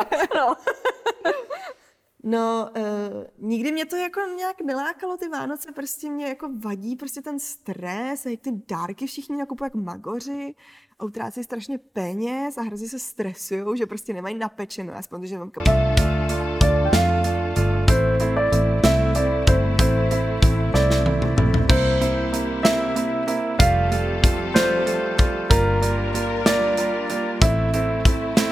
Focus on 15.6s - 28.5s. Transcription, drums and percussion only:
15.65 kick, closed hi-hat
15.97 kick, closed hi-hat
16.29 closed hi-hat
16.61 kick, closed hi-hat
16.93 snare, closed hi-hat
17.24 closed hi-hat
17.56 closed hi-hat
17.88 kick, closed hi-hat
18.20 closed hi-hat
18.53 closed hi-hat
18.84 snare, closed hi-hat
19.15 closed hi-hat
19.47 kick, closed hi-hat
19.79 kick, closed hi-hat
20.11 closed hi-hat
20.42 kick, closed hi-hat
20.75 snare
20.90 snare
21.06 high tom
21.22 mid tom
21.38 mid tom
21.54 floor tom
21.70 kick, crash
22.02 closed hi-hat
22.34 closed hi-hat
22.65 snare, closed hi-hat
22.96 closed hi-hat
23.28 closed hi-hat
23.60 kick, closed hi-hat
23.92 closed hi-hat
24.24 kick, closed hi-hat
24.56 snare, closed hi-hat
24.87 closed hi-hat
25.19 kick, closed hi-hat
25.51 kick, closed hi-hat
25.83 closed hi-hat
26.15 closed hi-hat
26.46 snare, closed hi-hat
26.77 closed hi-hat
27.10 closed hi-hat
27.42 kick, closed hi-hat
27.74 closed hi-hat
28.05 kick, closed hi-hat
28.37 snare, closed hi-hat

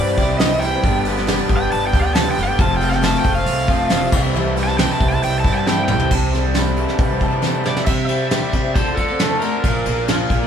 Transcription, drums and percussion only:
0.08 tambourine
0.17 kick, open hi-hat, tambourine
0.31 tambourine
0.39 snare, open hi-hat, tambourine
0.62 open hi-hat, tambourine
0.74 tambourine
0.84 kick, open hi-hat, tambourine
0.95 tambourine
1.05 open hi-hat, tambourine
1.17 snare, tambourine
1.27 snare, open hi-hat, tambourine
1.38 tambourine
1.48 kick, open hi-hat, tambourine
1.71 open hi-hat, tambourine
1.82 tambourine
1.94 kick, open hi-hat, tambourine
2.06 tambourine
2.15 snare, open hi-hat, tambourine
2.28 tambourine
2.37 open hi-hat, tambourine
2.50 tambourine
2.59 kick, open hi-hat, tambourine
2.72 tambourine
2.81 open hi-hat, tambourine
2.92 snare, tambourine
3.03 snare, open hi-hat, tambourine
3.16 tambourine
3.25 kick, open hi-hat, tambourine
3.46 open hi-hat, tambourine
3.60 tambourine
3.68 kick, tambourine
3.83 tambourine
3.90 snare, open hi-hat, tambourine
4.04 tambourine
4.12 kick, tambourine, crash
4.26 tambourine
4.37 tambourine
4.48 tambourine
4.56 open hi-hat, tambourine
4.68 snare
4.78 snare, open hi-hat, tambourine
4.91 tambourine
5.00 kick, open hi-hat, tambourine
5.14 tambourine
5.23 open hi-hat, tambourine
5.44 kick, open hi-hat, tambourine
5.67 snare, tambourine
5.88 mid tom, tambourine
5.99 floor tom, tambourine
6.11 kick, crash
6.33 snare, open hi-hat
6.54 snare, open hi-hat, tambourine
6.76 open hi-hat
6.88 snare
6.98 kick, open hi-hat
7.20 kick, open hi-hat
7.43 snare, tambourine
7.65 snare
7.76 snare
7.86 kick, crash
8.09 ride
8.31 snare, ride
8.53 kick, ride
8.75 kick, ride
8.97 kick, ride
9.19 snare, ride
9.41 ride
9.64 kick, ride
9.85 ride
10.08 snare, ride
10.30 kick, ride

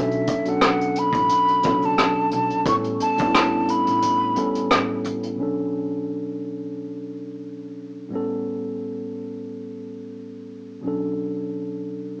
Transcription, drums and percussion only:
0.11 closed hi-hat
0.27 kick, closed hi-hat
0.45 closed hi-hat
0.61 cross-stick, closed hi-hat
0.81 closed hi-hat
0.96 closed hi-hat
1.13 kick, closed hi-hat
1.29 closed hi-hat
1.48 closed hi-hat
1.63 kick, closed hi-hat
1.82 closed hi-hat
1.98 cross-stick, closed hi-hat
2.31 closed hi-hat
2.50 closed hi-hat
2.66 kick, closed hi-hat
2.84 closed hi-hat
3.00 closed hi-hat
3.18 kick, closed hi-hat
3.35 cross-stick, closed hi-hat
3.69 closed hi-hat
3.87 closed hi-hat
4.02 closed hi-hat
4.36 closed hi-hat
4.55 closed hi-hat
4.71 cross-stick, closed hi-hat
5.04 closed hi-hat
5.23 closed hi-hat

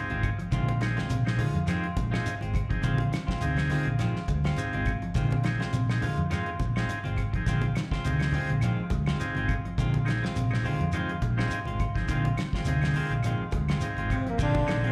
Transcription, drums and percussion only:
0.10 closed hi-hat, high conga
0.23 kick, closed hi-hat, high conga, low conga, claves, shekere
0.39 closed hi-hat
0.52 kick, closed hi-hat, shekere
0.68 closed hi-hat, high conga
0.81 snare, closed hi-hat, claves, shekere
0.97 snare, closed hi-hat, high conga
1.10 closed hi-hat, shekere
1.27 snare, claves
1.39 open hi-hat, high conga, low conga, shekere
1.55 closed hi-hat
1.67 snare, closed hi-hat, claves, shekere
1.84 closed hi-hat
1.97 kick, closed hi-hat, high conga, shekere
2.14 snare, claves
2.26 closed hi-hat, shekere
2.41 closed hi-hat, high conga
2.54 kick, closed hi-hat, high conga, low conga, claves, shekere
2.71 kick, closed hi-hat
2.82 kick, closed hi-hat, low conga, shekere
2.98 closed hi-hat, high conga
3.13 snare, closed hi-hat, claves, shekere
3.28 kick, snare
3.41 closed hi-hat, shekere
3.57 snare, closed hi-hat, claves
3.70 snare, open hi-hat, high conga, low conga, shekere
3.85 closed hi-hat
3.99 snare, closed hi-hat, high conga, claves, shekere
4.16 snare
4.28 kick, closed hi-hat, high conga, shekere
4.44 snare, closed hi-hat, claves
4.56 closed hi-hat, shekere
4.73 closed hi-hat, high conga
4.86 kick, closed hi-hat, low conga, claves, shekere
5.02 closed hi-hat
5.14 kick, snare, closed hi-hat, shekere
5.31 closed hi-hat, high conga
5.44 snare, closed hi-hat, claves, shekere
5.60 snare, closed hi-hat
5.73 closed hi-hat, shekere
5.89 snare, claves
6.02 open hi-hat, high conga, low conga, shekere
6.17 closed hi-hat
6.31 snare, closed hi-hat, high conga, claves, shekere
6.46 closed hi-hat
6.60 kick, closed hi-hat, high conga, low conga, shekere
6.76 snare, claves
6.89 closed hi-hat, shekere
7.04 closed hi-hat, high conga
7.16 kick, closed hi-hat, low conga, claves, shekere
7.34 kick, closed hi-hat
7.46 kick, snare, closed hi-hat, low conga, shekere
7.61 closed hi-hat, high conga
7.75 snare, closed hi-hat, claves, shekere
7.91 kick, snare
8.05 closed hi-hat, shekere
8.19 snare, closed hi-hat, claves
8.32 open hi-hat, high conga, low conga, shekere
8.50 closed hi-hat
8.61 closed hi-hat, high conga, claves, shekere
8.90 kick, closed hi-hat, high conga, low conga, shekere
9.06 snare, closed hi-hat, claves
9.20 closed hi-hat, shekere
9.35 closed hi-hat, high conga
9.48 kick, closed hi-hat, high conga, low conga, claves, shekere
9.65 closed hi-hat
9.78 kick, closed hi-hat, low conga, shekere
9.94 closed hi-hat, high conga
10.06 snare, closed hi-hat, claves, shekere
10.22 snare, closed hi-hat, high conga
10.36 closed hi-hat, shekere
10.51 snare, claves
10.64 open hi-hat, high conga, low conga, shekere
10.81 closed hi-hat
10.92 closed hi-hat, high conga, claves, shekere
11.09 closed hi-hat
11.22 kick, closed hi-hat, high conga, low conga, shekere
11.39 snare, claves
11.51 closed hi-hat, shekere
11.65 closed hi-hat, high conga
11.79 kick, closed hi-hat, high conga, low conga, claves, shekere
11.95 kick, snare, closed hi-hat
12.08 kick, closed hi-hat, low conga, shekere
12.25 closed hi-hat, high conga
12.37 snare, closed hi-hat, claves, shekere
12.53 kick, snare
12.65 closed hi-hat, shekere
12.81 snare, closed hi-hat, claves
12.94 open hi-hat, high conga, low conga, shekere
13.11 closed hi-hat
13.23 closed hi-hat, high conga, claves, shekere
13.51 kick, closed hi-hat, high conga, shekere
13.69 snare, closed hi-hat, claves
13.81 closed hi-hat, shekere
13.97 closed hi-hat, high conga
14.10 kick, closed hi-hat, low conga, claves, shekere
14.27 closed hi-hat
14.39 kick, crash, shekere
14.55 kick, high conga
14.68 snare, closed hi-hat, claves, shekere
14.84 closed hi-hat

